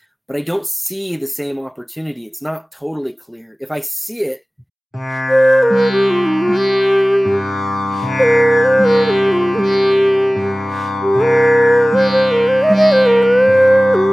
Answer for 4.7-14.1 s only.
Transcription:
4.94 8.02 C3 soft
5.30 5.64 C5 medium
5.63 5.91 A#4 medium
5.70 6.48 G3 soft
5.92 6.12 G4 medium
6.10 6.27 F4 medium
6.26 6.43 D#4 medium
6.42 6.58 F4 medium
6.48 8.78 G3 soft
6.56 7.36 G4 medium
7.25 10.35 G2 medium
8.02 11.14 C3 medium
8.19 8.25 C5 medium
8.24 8.66 A#4 medium
8.64 8.87 C5 medium
8.78 9.57 G3 soft
8.85 9.06 A#4 medium
9.06 9.34 G4 medium
9.06 9.11 A#4 medium
9.32 9.56 F4 medium
9.55 11.92 G3 soft
9.55 9.60 A#4 medium
9.59 10.47 G4 medium
10.35 13.46 G2 medium
11.03 11.24 G4 medium
11.15 14.12 C3 soft
11.23 11.96 A#4 medium
11.92 12.69 G3 soft
11.92 12.10 C5 medium
12.11 12.33 C5 medium
12.31 12.50 A#4 medium
12.48 12.64 C5 medium
12.63 12.76 D#5 medium
12.69 14.12 G3 medium
12.76 12.93 D#5 medium
12.92 13.08 C5 medium
13.06 13.24 A#4 medium
13.23 13.42 B4 medium
13.42 13.96 C5 medium
13.46 14.12 G2 medium
13.95 14.12 G4 medium

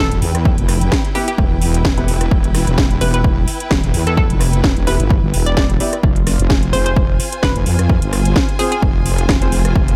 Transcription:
0.00 6.04 E4 medium
0.00 0.20 A4 medium
0.00 6.03 B4 medium
0.00 6.03 G5 medium
0.12 0.20 E1 medium
0.12 closed hi-hat medium
0.22 0.56 E2 medium
0.22 open hi-hat medium
0.35 cross-stick medium
0.35 closed hi-hat medium
0.45 kick loud
0.58 0.90 F1 loud
0.58 closed hi-hat medium
0.69 cross-stick medium
0.69 open hi-hat loud
0.81 closed hi-hat medium
0.92 kick loud
0.92 snare loud
1.05 closed hi-hat soft
1.15 1.25 B3 medium
1.15 1.25 E4 medium
1.15 1.23 G4 medium
1.15 1.25 G4 medium
1.15 1.25 B4 loud
1.15 open hi-hat medium
1.28 1.35 G4 medium
1.28 closed hi-hat medium
1.38 1.83 E1 medium
1.38 kick loud
1.62 open hi-hat loud
1.74 closed hi-hat medium
1.85 2.30 E1 loud
1.85 kick loud
1.85 snare loud
1.98 2.06 B3 medium
1.98 2.06 E4 medium
1.98 2.06 G4 medium
1.98 2.06 B4 loud
1.98 closed hi-hat medium
2.08 open hi-hat loud
2.21 cross-stick medium
2.21 closed hi-hat medium
2.31 2.65 E1 medium
2.31 kick loud
2.44 closed hi-hat soft
2.54 cross-stick medium
2.54 snare soft
2.54 open hi-hat loud
2.67 2.99 E1 loud
2.67 closed hi-hat medium
2.78 kick loud
2.78 snare loud
2.91 closed hi-hat soft
3.01 3.46 E1 medium
3.01 3.16 B3 medium
3.01 3.16 E4 medium
3.01 3.16 G4 medium
3.01 3.09 B4 medium
3.01 3.16 B4 medium
3.01 open hi-hat medium
3.14 3.21 B4 medium
3.14 closed hi-hat medium
3.24 kick loud
3.48 open hi-hat loud
3.60 closed hi-hat medium
3.71 3.82 E1 medium
3.71 kick loud
3.71 snare loud
3.84 3.92 E1 loud
3.84 closed hi-hat soft
3.94 4.28 E2 medium
3.94 open hi-hat loud
4.07 4.14 A4 medium
4.07 cross-stick medium
4.07 closed hi-hat medium
4.17 4.25 A4 medium
4.17 kick loud
4.30 4.62 F1 loud
4.30 closed hi-hat soft
4.41 cross-stick medium
4.41 open hi-hat loud
4.53 closed hi-hat medium
4.64 4.75 E1 medium
4.64 kick loud
4.64 snare loud
4.77 4.98 E1 medium
4.77 closed hi-hat soft
4.87 4.97 B3 medium
4.87 4.97 E4 medium
4.87 4.97 G4 medium
4.87 5.08 B4 medium
4.87 4.97 B4 loud
4.87 snare soft
4.87 open hi-hat medium
5.00 5.21 G1 medium
5.00 closed hi-hat medium
5.10 kick loud
5.23 5.32 G1 medium
5.34 5.79 E1 medium
5.34 open hi-hat loud
5.46 5.53 D5 medium
5.46 closed hi-hat medium
5.57 5.65 D5 medium
5.57 kick loud
5.57 snare loud
5.70 closed hi-hat soft
5.80 5.90 B3 medium
5.80 5.90 E4 medium
5.80 5.90 G4 medium
5.80 5.90 D5 loud
5.80 open hi-hat loud
5.93 cross-stick medium
5.93 closed hi-hat medium
6.03 6.37 F1 medium
6.03 9.95 F4 medium
6.03 kick loud
6.16 closed hi-hat soft
6.27 cross-stick medium
6.27 snare soft
6.27 open hi-hat loud
6.39 6.72 F1 medium
6.39 9.95 C5 medium
6.39 closed hi-hat medium
6.47 9.95 G#5 medium
6.47 kick loud
6.47 snare loud
6.63 closed hi-hat soft
6.73 7.18 F1 medium
6.73 6.88 C4 medium
6.73 6.88 F4 medium
6.73 6.88 G#4 medium
6.73 6.81 C5 medium
6.73 6.88 C5 medium
6.73 open hi-hat medium
6.86 6.93 C5 medium
6.86 closed hi-hat medium
6.96 kick loud
7.20 open hi-hat loud
7.32 closed hi-hat medium
7.43 7.54 F1 loud
7.43 7.64 B4 medium
7.43 kick loud
7.43 snare loud
7.56 7.65 F1 loud
7.56 closed hi-hat soft
7.66 8.00 F2 loud
7.66 open hi-hat loud
7.79 cross-stick medium
7.79 closed hi-hat medium
7.89 kick loud
8.02 8.34 G1 loud
8.02 closed hi-hat medium
8.13 cross-stick medium
8.13 open hi-hat loud
8.25 closed hi-hat medium
8.36 kick loud
8.36 snare loud
8.49 closed hi-hat soft
8.59 8.69 C4 medium
8.59 8.69 F4 medium
8.59 8.67 G#4 medium
8.59 8.69 G#4 medium
8.59 8.69 C5 loud
8.59 open hi-hat medium
8.72 8.79 G#4 medium
8.72 closed hi-hat medium
8.82 9.27 F1 medium
8.82 kick loud
9.06 open hi-hat loud
9.18 closed hi-hat medium
9.29 9.74 F1 medium
9.29 kick loud
9.29 snare loud
9.42 9.50 C4 medium
9.42 9.50 F4 medium
9.42 9.50 G#4 medium
9.42 9.50 C5 loud
9.42 closed hi-hat soft
9.52 open hi-hat medium
9.65 cross-stick medium
9.65 closed hi-hat medium
9.76 9.95 F1 medium
9.76 kick loud
9.88 closed hi-hat soft

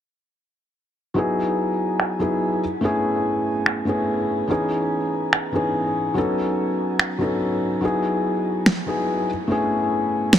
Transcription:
1.14 2.17 F#3 medium
1.14 2.17 B3 medium
1.14 2.18 D#4 medium
1.14 2.18 E4 medium
1.14 2.19 G#4 medium
2.00 finger snap medium
2.19 2.60 F#3 medium
2.19 2.61 B3 medium
2.19 2.61 D#4 medium
2.19 2.61 E4 medium
2.19 2.61 G#4 medium
2.81 3.84 A3 medium
2.81 3.84 B3 medium
2.81 3.85 C#4 medium
2.81 3.85 E4 medium
2.85 3.86 G#4 medium
3.66 finger snap medium
3.85 4.46 A3 medium
3.85 4.47 B3 medium
3.85 4.47 C#4 medium
3.85 4.48 E4 medium
3.89 4.48 G#4 medium
4.47 5.50 E3 medium
4.47 5.51 B3 medium
4.47 5.51 C#4 medium
4.47 5.52 D#4 medium
4.47 5.52 G#4 medium
5.33 finger snap medium
5.52 6.13 E3 medium
5.52 6.13 B3 medium
5.52 6.14 C#4 medium
5.52 6.14 D#4 medium
5.52 6.15 G#4 medium
6.14 7.17 F#3 medium
6.14 7.17 B3 medium
6.14 7.18 C#4 medium
6.14 7.18 D#4 medium
6.14 7.19 A4 medium
7.00 finger snap medium
7.18 7.79 F#3 medium
7.18 7.80 B3 medium
7.18 7.80 C#4 medium
7.18 7.81 D#4 medium
7.18 7.81 A4 medium
7.81 8.84 F#3 medium
7.81 8.84 B3 medium
7.81 8.85 D#4 medium
7.81 8.85 E4 medium
7.85 8.86 G#4 medium
8.66 finger snap medium
8.66 snare loud
8.86 9.27 F#3 medium
8.86 9.27 B3 medium
8.86 9.27 D#4 medium
8.86 9.28 E4 medium
8.86 9.28 G#4 medium
9.48 10.38 A3 medium
9.48 10.38 B3 medium
9.48 10.38 C#4 medium
9.48 10.38 E4 medium
9.52 10.38 G#4 medium
10.33 finger snap medium
10.33 snare loud

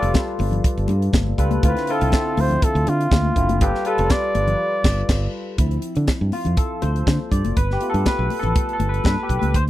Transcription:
0.00 0.12 F1 medium
0.00 1.38 G3 medium
0.00 1.39 F4 medium
0.00 1.39 A4 medium
0.00 1.39 B4 medium
0.00 0.16 D5 loud
0.00 0.76 D5 medium
0.00 closed hi-hat medium
0.14 kick loud
0.14 snare loud
0.14 high conga medium
0.39 0.58 G1 loud
0.39 open hi-hat medium
0.39 muted conga soft
0.51 closed hi-hat soft
0.51 low conga medium
0.64 kick loud
0.64 closed hi-hat medium
0.77 0.86 G1 medium
0.77 closed hi-hat soft
0.88 1.08 G2 medium
0.88 closed hi-hat medium
0.88 muted conga medium
1.02 closed hi-hat soft
1.13 1.32 G1 medium
1.13 kick loud
1.13 snare loud
1.13 high conga medium
1.27 high conga medium
1.38 1.57 C#2 medium
1.38 1.60 G3 medium
1.38 1.60 F4 medium
1.38 1.60 A4 medium
1.38 1.60 B4 medium
1.38 kick medium
1.38 closed hi-hat medium
1.51 closed hi-hat soft
1.51 high conga medium
1.63 1.73 D2 loud
1.63 1.85 D3 medium
1.63 1.85 C4 medium
1.63 1.85 E4 medium
1.63 1.85 F4 medium
1.63 1.93 B4 loud
1.63 kick loud
1.63 closed hi-hat medium
1.77 snare soft
1.77 closed hi-hat soft
1.87 2.74 D3 medium
1.87 2.74 C4 medium
1.87 2.74 E4 medium
1.87 2.74 F4 medium
1.87 closed hi-hat medium
1.91 2.42 A4 loud
2.01 2.10 C2 loud
2.01 closed hi-hat medium
2.12 kick loud
2.12 snare loud
2.12 high conga medium
2.37 2.56 D2 medium
2.37 2.65 C5 loud
2.37 open hi-hat medium
2.37 muted conga soft
2.50 closed hi-hat soft
2.50 low conga medium
2.62 2.91 A4 loud
2.62 kick loud
2.62 closed hi-hat medium
2.62 muted conga soft
2.75 2.84 D2 medium
2.75 closed hi-hat soft
2.87 3.06 D3 loud
2.87 3.61 F4 medium
2.87 closed hi-hat medium
2.87 muted conga medium
3.01 closed hi-hat soft
3.11 3.30 D2 loud
3.11 kick loud
3.11 snare loud
3.11 high conga medium
3.25 high conga medium
3.36 3.62 F#1 medium
3.36 3.58 D3 medium
3.36 3.58 C4 medium
3.36 3.58 E4 medium
3.36 3.58 F4 medium
3.36 kick medium
3.36 closed hi-hat medium
3.49 closed hi-hat medium
3.49 high conga medium
3.60 3.71 G1 loud
3.60 3.82 G3 medium
3.60 3.82 F4 medium
3.60 3.89 G4 medium
3.60 3.83 A4 medium
3.60 3.83 B4 medium
3.60 kick loud
3.60 closed hi-hat medium
3.75 snare soft
3.85 4.60 G3 medium
3.85 4.60 F4 medium
3.85 4.60 A4 medium
3.85 4.13 A4 loud
3.85 4.61 B4 medium
3.85 closed hi-hat medium
3.98 4.08 F1 loud
3.98 closed hi-hat medium
4.10 5.34 D5 loud
4.10 kick loud
4.10 snare loud
4.10 high conga medium
4.35 4.54 G1 medium
4.35 closed hi-hat medium
4.35 muted conga soft
4.47 closed hi-hat medium
4.47 low conga medium
4.84 5.02 G1 loud
4.84 kick loud
4.84 snare loud
4.84 crash medium
5.09 5.26 G1 loud
5.09 kick loud
5.09 snare loud
5.09 crash medium
5.58 5.77 D2 medium
5.58 5.92 F3 medium
5.58 5.92 C4 soft
5.58 5.93 E4 medium
5.58 kick loud
5.58 closed hi-hat medium
5.71 closed hi-hat soft
5.82 closed hi-hat medium
5.95 6.05 D3 medium
5.95 closed hi-hat medium
6.07 kick medium
6.07 snare loud
6.07 high conga medium
6.21 6.30 G2 medium
6.32 6.56 F4 medium
6.32 open hi-hat medium
6.32 muted conga soft
6.45 6.55 F2 medium
6.45 closed hi-hat soft
6.45 low conga medium
6.57 6.81 A4 medium
6.57 kick loud
6.57 closed hi-hat medium
6.82 7.02 D2 medium
6.82 7.33 C5 medium
6.82 closed hi-hat medium
6.82 muted conga medium
6.96 closed hi-hat soft
7.07 7.17 D3 loud
7.07 kick loud
7.07 snare loud
7.07 high conga medium
7.31 7.42 G2 medium
7.31 7.57 D5 medium
7.31 kick medium
7.31 closed hi-hat medium
7.45 7.54 F#1 medium
7.45 closed hi-hat soft
7.45 high conga medium
7.57 7.76 G1 medium
7.57 7.74 B4 loud
7.57 kick loud
7.57 closed hi-hat medium
7.71 7.90 G4 medium
7.71 snare soft
7.80 8.51 A3 medium
7.80 8.51 B3 medium
7.80 8.52 F4 medium
7.80 closed hi-hat medium
7.90 8.07 A4 loud
7.94 8.03 G2 medium
7.94 closed hi-hat medium
8.06 8.40 B4 loud
8.06 kick loud
8.06 snare loud
8.06 high conga medium
8.19 8.28 B1 medium
8.30 open hi-hat medium
8.30 muted conga soft
8.39 8.52 A1 medium
8.39 8.72 A4 medium
8.39 low conga medium
8.44 closed hi-hat soft
8.56 kick loud
8.56 closed hi-hat medium
8.56 muted conga soft
8.69 closed hi-hat soft
8.73 8.90 A4 medium
8.79 8.99 G1 medium
8.79 closed hi-hat medium
8.79 muted conga medium
8.89 9.04 B4 medium
8.94 closed hi-hat soft
9.04 9.15 G2 loud
9.04 9.21 B4 medium
9.04 kick loud
9.04 snare loud
9.04 high conga medium
9.23 9.39 G4 medium
9.29 9.39 B1 medium
9.29 kick medium
9.29 closed hi-hat medium
9.39 9.51 C#2 medium
9.39 9.55 B4 medium
9.39 closed hi-hat medium
9.39 high conga medium
9.54 9.70 D2 medium
9.54 9.63 C5 loud
9.54 kick loud
9.54 closed hi-hat medium

